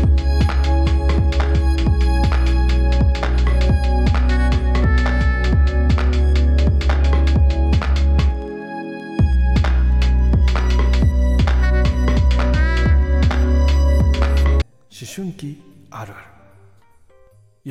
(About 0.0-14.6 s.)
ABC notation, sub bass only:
X:1
M:4/4
L:1/16
Q:"Swing 16ths" 1/4=131
K:Bdor
V:1 name="Sub bass" clef=bass
C,,12- C,,3 G,,, | B,,,16 | B,,,16 | C,,16 |
C,,8 z8 | B,,,16 | B,,,16 | C,,16 |]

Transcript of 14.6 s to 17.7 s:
春期あるある。